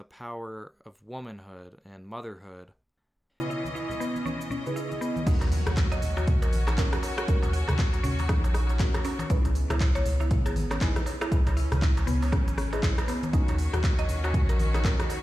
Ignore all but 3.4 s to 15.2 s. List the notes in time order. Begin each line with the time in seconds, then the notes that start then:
Already playing: B2 C#3 E3 C#4 D#4 E4 G#4 B4 D#5
3.40 cabasa
3.50 E4, cabasa
3.65 high conga, cabasa
3.75 E4, muted conga, cabasa
3.90 low conga, cabasa
4.00 B3, cabasa
4.16 muted conga, cabasa
4.25 C#4, high conga, cabasa
4.41 cabasa
4.50 C#4, muted conga, low conga, cabasa
4.66 C#3 D#4 E4 G#4 B4, cabasa
4.76 E4, cabasa
4.91 muted conga, cabasa
5.01 B3, cabasa
5.16 high conga, cabasa
5.26 D#2 C#4 D#4 F#4 A#4, kick, closed hi-hat, crash, impact, cabasa
5.41 closed hi-hat, darbuka tek, low conga, cabasa
5.52 open hi-hat, cabasa
5.67 D#2 F#4, cross-stick, closed hi-hat, high conga, darbuka tek, low conga, cabasa
5.76 kick, clap, closed hi-hat, muted conga, cabasa
5.92 D#5, closed hi-hat, darbuka tek, cabasa
6.02 D#2, open hi-hat, low conga, cabasa
6.17 F#4, muted conga, darbuka tek, cabasa
6.27 kick, closed hi-hat, darbuka dum, cabasa
6.42 A#1 A#4, closed hi-hat, darbuka ka, darbuka tek, cabasa
6.53 open hi-hat, muted conga, high conga, cabasa
6.67 D#4, cross-stick, clap, closed hi-hat, high conga, darbuka tek, cabasa
6.78 D#2 C#4 D#4 F#4 A#4, kick, clap, closed hi-hat, darbuka ka, cabasa
6.93 F#4, cross-stick, closed hi-hat, muted conga, darbuka tek, cabasa
7.03 open hi-hat, darbuka ka, cabasa
7.17 F#4, cross-stick, closed hi-hat, darbuka tek, cabasa
7.28 D#2 C#4 D#4 F#4 A#4, kick, closed hi-hat, muted conga, cabasa
7.42 closed hi-hat, darbuka tek, low conga, cabasa
7.53 F#4, open hi-hat, cabasa
7.68 D#2, cross-stick, closed hi-hat, darbuka tek, high conga, low conga, darbuka dum, cabasa
7.77 F#4, kick, clap, closed hi-hat, muted conga, cabasa
7.93 closed hi-hat, darbuka tek, cabasa
8.03 D#2 C#4, open hi-hat, low conga, darbuka dum, cabasa
8.19 open hi-hat, muted conga, darbuka tek, cabasa
8.28 D#4, kick, cross-stick, closed hi-hat, darbuka ka, high conga, cabasa
8.44 A#1, closed hi-hat, darbuka tek, cabasa
8.54 D#4, cross-stick, open hi-hat, muted conga, cabasa
8.69 closed hi-hat, darbuka tek, cabasa
8.79 D#2 C#4 D#4 F#4 A#4, kick, clap, closed hi-hat, cabasa
8.94 cross-stick, closed hi-hat, muted conga, darbuka tek, cabasa
9.05 C#4, open hi-hat, darbuka ka, cabasa
9.19 closed hi-hat, high conga, darbuka tek, cabasa
9.30 C#2 B3 C#4 D#4 E4 G#4 B4, kick, closed hi-hat, muted conga, cabasa
9.45 closed hi-hat, darbuka tek, low conga, cabasa
9.55 open hi-hat, cabasa
9.70 C#2 E4, cross-stick, closed hi-hat, high conga, darbuka tek, low conga, cabasa
9.80 kick, clap, closed hi-hat, muted conga, cabasa
9.95 C#5, closed hi-hat, darbuka tek, cabasa
10.05 C#2, open hi-hat, low conga, cabasa
10.20 E4, muted conga, darbuka tek, cabasa
10.31 kick, closed hi-hat, darbuka dum, cabasa
10.46 G#1 G#4, closed hi-hat, darbuka ka, darbuka tek, cabasa
10.56 open hi-hat, muted conga, high conga, cabasa
10.71 C#4, cross-stick, clap, closed hi-hat, darbuka tek, high conga, cabasa
10.81 C#2 D#4 E4 G#4 B4, kick, clap, closed hi-hat, darbuka ka, cabasa
10.96 E4, cross-stick, closed hi-hat, muted conga, darbuka tek, cabasa
11.06 open hi-hat, darbuka ka, cabasa
11.21 E4, cross-stick, closed hi-hat, darbuka tek, cabasa
11.32 C#2 C#4 D#4 E4 G#4 B4, kick, closed hi-hat, muted conga, cabasa
11.46 closed hi-hat, darbuka tek, low conga, cabasa
11.57 E4, open hi-hat, cabasa
11.72 C#2, cross-stick, closed hi-hat, darbuka tek, high conga, low conga, darbuka dum, cabasa
11.82 E4, kick, clap, closed hi-hat, cabasa
11.97 closed hi-hat, darbuka tek, cabasa
12.06 C#2 B3, open hi-hat, low conga, darbuka dum, cabasa
12.22 open hi-hat, muted conga, darbuka tek, cabasa
12.32 C#4, kick, cross-stick, closed hi-hat, darbuka ka, high conga, cabasa
12.47 G#1, closed hi-hat, darbuka tek, cabasa
12.58 C#4, cross-stick, open hi-hat, muted conga, cabasa
12.73 D#4 E4 G#4 B4, closed hi-hat, darbuka tek, cabasa
12.83 C#2 E4, kick, clap, closed hi-hat, cabasa
12.98 cross-stick, closed hi-hat, muted conga, darbuka tek, cabasa
13.08 B3, open hi-hat, darbuka ka, cabasa
13.23 closed hi-hat, high conga, darbuka tek, cabasa
13.33 D#2 D#3 C#4 D#4 F#4 A#4, kick, closed hi-hat, muted conga, cabasa
13.48 closed hi-hat, darbuka tek, low conga, cabasa
13.58 open hi-hat, cabasa
13.73 D#2 F#4, cross-stick, closed hi-hat, high conga, darbuka tek, low conga, cabasa
13.84 kick, clap, closed hi-hat, muted conga, cabasa
13.99 D#5, closed hi-hat, darbuka tek, cabasa
14.09 D#2, open hi-hat, low conga, cabasa
14.24 F#4, muted conga, darbuka tek, cabasa
14.33 kick, closed hi-hat, darbuka dum, cabasa
14.49 A#1 A#4, closed hi-hat, darbuka ka, darbuka tek, cabasa
14.59 open hi-hat, muted conga, high conga, cabasa
14.74 D#4, cross-stick, clap, closed hi-hat, darbuka tek, high conga, cabasa
14.85 D#2 C#4 D#4 F#4 A#4, kick, clap, closed hi-hat, darbuka ka, cabasa
15.00 F#4, cross-stick, closed hi-hat, muted conga, darbuka tek, cabasa
15.09 open hi-hat, darbuka ka, cabasa